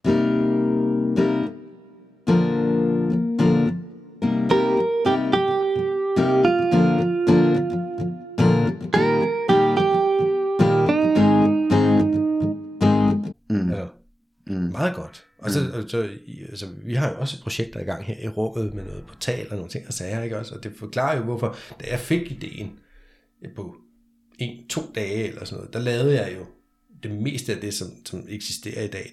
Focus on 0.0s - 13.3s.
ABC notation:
X:1
M:4/4
L:1/16
Q:"Swing 16ths" 1/4=108
K:Cm
V:1 name="Clean electric guitar"
z16 | z16 | B4 G2 G8 F2- | F8- F2 z6 |
B4 G2 G8 E2- | E8- E2 z6 |]
V:2 name="Steel-string acoustic guitar" clef=bass
[C,G,B,EB]8 [C,G,B,EB]2 C,2 z4 | [B,,D,F,B,DB]6 [B,,D,F,]2 [B,,D,F,B,DB]2 [B,,D,F,]2 z2 [C,G,B,EB]2 | [C,G,B,EG]2 [C,G,]2 [C,G,B,EG]2 [C,G,] [C,G,]2 [C,G,]2 z [C,G,B,EG]2 [C,G,] [C,G,] | [B,,D,F,B,DB]2 [B,,D,F,]2 [B,,D,F,B,DB]2 [B,,D,F,] [B,,D,F,]2 [B,,D,F,]2 z [B,,D,F,B,DB]2 [B,,E,G,] [B,,E,G,] |
[B,,E,G,B,EG]2 [B,,E,G,]2 [B,,E,G,B,EG]2 [B,,E,G,] [B,,E,G,]2 [B,,E,G,]2 z [B,,E,G,B,EG]2 [B,,E,G,] [B,,E,G,] | [A,,E,A,CEA]2 [A,,E,A,]2 [A,,E,A,CEA]2 [A,,E,A,] [A,,E,A,]2 [A,,E,A,]2 z [A,,E,A,CEA]2 [A,,E,A,] [A,,E,A,] |]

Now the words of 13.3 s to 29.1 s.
Mm. Altså, mm. Meget godt. Og så, mm. så altså, vi har jo også projekter i gang her i rummet med noget portal og nogle ting og sager, ikke også? Og det forklarer jo, hvorfor, da jeg fik ideen på en, to dage eller sådan noget, der lavede jeg jo det meste af det, som, som eksisterer i dag.